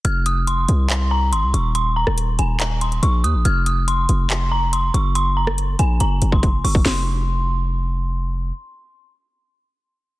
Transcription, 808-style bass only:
\new Staff \with { instrumentName = "808-style bass" } { \clef bass \time 4/4 \key f \phrygian \tempo 4 = 141 f,,4. c,4. aes,,16 c,16 ees,,8~ | ees,,8. ees,,8. ees,,4. bes,,8 ees,16 bes,,16 | f,,4. f,,2 ges,,8~ | ges,,4. bes,,8 ges,,8 ges,,4 ges,,8 |
f,,1 | r1 | }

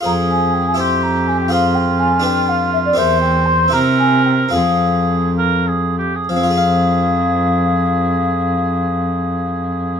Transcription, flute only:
\new Staff \with { instrumentName = "Flute" } { \time 6/8 \key f \minor \tempo 4. = 73 bes''8 aes''8 g''16 aes''16 c'''8 bes''8 aes''16 g''16 | f''8 g''8 aes''8 g''8 f''8 e''16 d''16 | e''8 g''8 c'''8 bes''8 aes''8 g''8 | f''4. r4. |
f''2.~ | f''2. | }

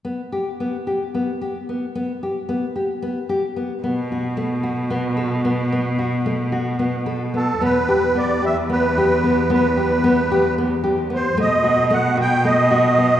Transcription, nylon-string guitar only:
\new Staff \with { instrumentName = "Nylon-string guitar" } { \time 7/8 \key e \minor \tempo 4 = 112 b8 g'8 b8 g'8 b8 g'8 b8 | b8 g'8 b8 g'8 b8 g'8 b8 | b8 fis'8 a8 fis'8 b8 a'8 b8 | b8 fis'8 a8 fis'8 b8 a'8 b8 |
b8 g'8 b8 g'8 b8 g'8 b8 | b8 g'8 b8 g'8 b8 g'8 b8 | a8 fis'8 a8 fis'8 a8 fis'8 b8 | }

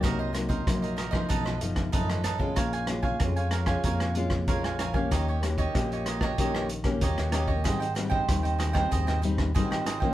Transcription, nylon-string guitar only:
\new Staff \with { instrumentName = "Nylon-string guitar" } { \time 4/4 \key bes \dorian \tempo 4 = 94 << { <ges bes ees'>8 <ges bes ees'>8 <ges bes ees'>8 r16 <f a ees'>8. <eis a dis'>8 <eis a dis'>8 r16 <aes des' eis'>16~ | <aes des' eis'>8 <aes des' f'>8 <aes des' f'>8. <aes des' f'>8. <aes des' f'>8 <aes des' f'>8 r16 <bes des' g'>16~ | <bes des' g'>8 <bes des' g'>16 r16 <bes des' g'>4 <bes des' g'>8 r16 <bes des' g'>8. <bes des' g'>16 r16 | <g c' ees'>16 r16 <g c' ees'>8 <g c' ees'>8. <g c' ees'>8. <g c' ees'>8 <g c' ees'>8 r16 <f bes des'>16 | } \\ { c4 c4 b,4 fis,4 | bes,4 f,4 bes,4 f,4 | ees4 bes,4 ees4 bes,4 | aes,4 ees4 aes,4 ees4 | } >> }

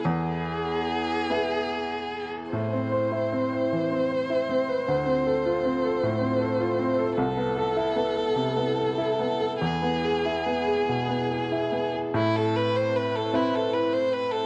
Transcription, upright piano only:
\new Staff \with { instrumentName = "Upright piano" } { \time 6/8 \key a \minor \tempo 4. = 50 e,4. <b e' gis'>4. | a,16 c'16 c''16 e'16 c'16 c''16 e16 c'16 c''16 e'16 c'16 b'16 | d,16 c'16 a'16 f'16 c'16 a'16 a,16 c'16 a'16 f'16 c'16 a'16 | c,16 b16 a'16 e'16 b16 a'16 c16 b16 a'16 e'16 b16 a'16 |
e,16 b16 gis'16 e'16 b16 gis'16 b,16 b16 gis'16 e'16 b16 gis'16 | a,4. <c' e' b'>4. | }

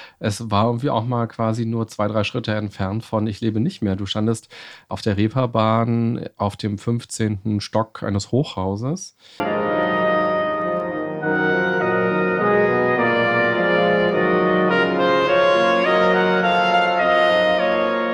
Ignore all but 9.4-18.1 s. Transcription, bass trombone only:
\new Staff \with { instrumentName = "Bass trombone" } { \clef bass \time 3/4 \key ees \minor \tempo 4 = 104 ees,2~ ees,8 r8 | ges,4 bes,8 ees8 ces4 | bes,4 f4 ees4 | r2. |
r2. | }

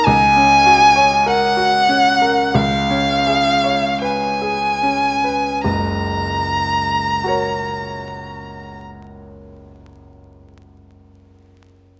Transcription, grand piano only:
\new Staff \with { instrumentName = "Grand piano" } { \time 4/4 \key fis \major \tempo 4 = 38 << { r1 | r4 <fis' ais' cis''>2. | } \\ { cis,16 cis'16 fis'16 cis''16 ais'16 fis'16 cis'16 ais'16 cis,16 cis'16 gis'16 cis''16 b'16 gis'16 cis'16 b'16 | <fis,, cis,>1 | } >> }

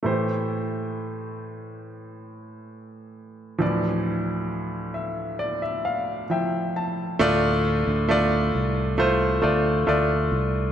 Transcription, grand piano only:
<<
  \new Staff \with { instrumentName = "Grand piano" } { \time 4/4 \key d \minor \tempo 4 = 67 << { r1 | r4. e''8 d''16 e''16 f''8 g''8 a''8 | r1 | } \\ { <a g' c''>1 | <e f d''>2. <f e' e''>4 | <a f' d''>4 <a f' d''>4 <a f' c''>8 <a f' d''>8 <a f' d''>4 | } >> }
  \new Staff \with { instrumentName = "Grand piano" } { \clef bass \time 4/4 \key d \minor <a, e>1 | <d, a,>1 | a,4. r2 r8 | }
>>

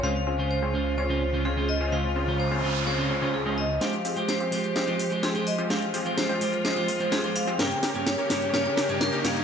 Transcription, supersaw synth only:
\new Staff \with { instrumentName = "Supersaw synth" } { \time 4/4 \key f \minor \tempo 4 = 127 <aes c' des' f' c''>8 <aes c' des' f' c''>8. <aes c' des' f' c''>16 r8 <aes c' des' f' des''>4 <aes c' des' f' c''>16 r8 <aes c' des' f' c''>16 | <aes c' des' f' c''>8 <aes c' des' f' c''>8. <aes c' des' f' c''>16 r8 <aes c' des' f' des''>8 <aes c' des' f' des''>16 <aes c' des' f' des''>8 <aes c' des' f' ees''>8. | <aes c' f' g' c''>8 <aes c' f' g' c''>8. <aes c' f' g' c''>16 r8 <aes c' f' g' ees''>4 <aes c' f' g' c''>16 r8 <aes c' f' g' c''>16 | <aes c' f' g' c''>8 <aes c' f' g' c''>8. <aes c' f' g' c''>16 r8 <aes c' f' g' ees''>4 <aes c' f' g' c''>16 r8 <aes c' f' g' c''>16 |
<des' g' bes'>8 <des' g' bes'>8. <des' g' bes'>16 r8 <des' g' bes'>8 <des' g' bes'>8. <des' g' bes'>16 r8 | }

